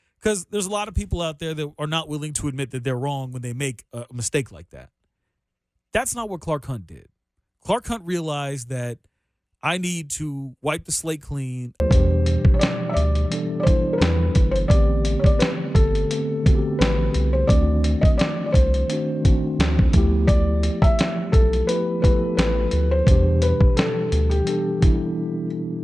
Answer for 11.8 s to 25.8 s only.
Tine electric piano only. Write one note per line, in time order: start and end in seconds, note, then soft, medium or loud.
11.80 11.92 F3 medium
11.80 11.92 A3 medium
11.80 11.92 B3 medium
11.80 11.92 E4 medium
11.80 11.92 G4 medium
11.80 11.92 A4 medium
11.89 12.91 B2 medium
11.89 12.90 E3 medium
11.89 12.90 G3 medium
11.93 12.92 D4 medium
11.93 12.92 G4 medium
13.29 13.55 E3 medium
13.29 13.56 G3 medium
13.29 13.56 B3 soft
13.29 13.57 D4 soft
13.34 13.58 A4 medium
13.63 14.39 E3 medium
13.63 14.39 G3 medium
13.63 14.40 B3 medium
13.67 14.41 D4 medium
13.67 14.41 E4 medium
14.68 15.69 D3 medium
14.68 15.69 A3 medium
14.68 15.70 B3 medium
14.72 15.71 C4 medium
14.72 15.71 G4 medium
16.08 16.34 D3 medium
16.08 16.35 A3 medium
16.08 16.36 B3 medium
16.12 16.37 C4 medium
16.12 16.37 A4 medium
16.43 17.18 D3 medium
16.43 17.19 A3 medium
16.43 17.19 B3 medium
16.47 17.20 C4 medium
16.47 16.53 F#4 medium
16.55 17.24 G4 medium
17.48 18.48 D#3 medium
17.48 18.49 A3 medium
17.48 18.49 C4 medium
17.52 18.50 D4 medium
17.52 18.51 F#4 medium
18.87 19.14 D#3 medium
18.87 19.14 A3 medium
18.87 19.15 C4 soft
18.91 19.16 D4 medium
18.91 19.16 F#4 medium
19.21 19.92 D#3 medium
19.21 19.92 A3 medium
19.21 19.93 C4 medium
19.25 19.94 D4 medium
19.25 19.95 F#4 medium
19.92 21.05 F3 medium
19.92 21.05 A3 medium
19.92 21.06 B3 medium
19.96 21.07 E4 medium
19.96 21.07 G4 medium
21.66 21.92 F3 medium
21.66 21.93 A3 medium
21.66 21.93 B3 medium
21.70 21.94 E4 medium
21.70 21.95 G4 medium
22.00 22.76 F3 medium
22.00 22.76 A3 medium
22.00 22.77 B3 medium
22.04 22.78 E4 medium
22.04 22.11 G4 medium
22.12 22.82 A4 medium
23.06 24.07 B2 medium
23.06 24.06 E3 medium
23.06 24.07 G3 medium
23.10 24.08 D4 medium
23.10 24.09 G4 medium
24.44 24.71 E3 medium
24.44 24.71 G3 medium
24.44 24.72 B3 soft
24.48 24.73 D4 medium
24.48 24.73 A4 medium
24.78 25.55 E3 medium
24.78 25.55 G3 medium
24.78 25.56 B3 medium
24.83 25.57 D4 medium
24.83 25.57 E4 medium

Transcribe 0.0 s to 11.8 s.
Because there's a lot of people out there that are not willing to admit that they're wrong when they make a mistake like that. That's not what Clark Hunt did. Clark Hunt realized that I need to wipe the slate clean.